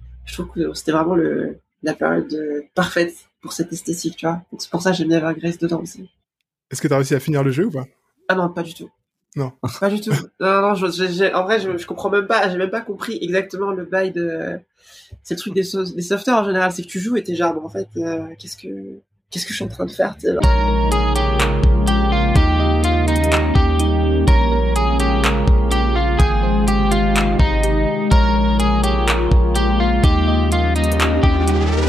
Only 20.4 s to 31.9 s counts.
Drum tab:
HH |x-----x--x--x-----x-----|x-----x--xxxx-----x-----|x-----x--x--x-----x-----|x-----x--x--x-----x-----|
CP |------------x-----------|------------x-----------|------------x-----------|------------x-----------|
BD |o--------------o--------|o--------------o--------|o--------------o--------|o--------------o--------|

HH |x-----x--x--x-----x-----|x-----x--xxxx-----x-----|
CP |------------x-----------|------------x-----------|
BD |o--------------o--------|o--------------o--------|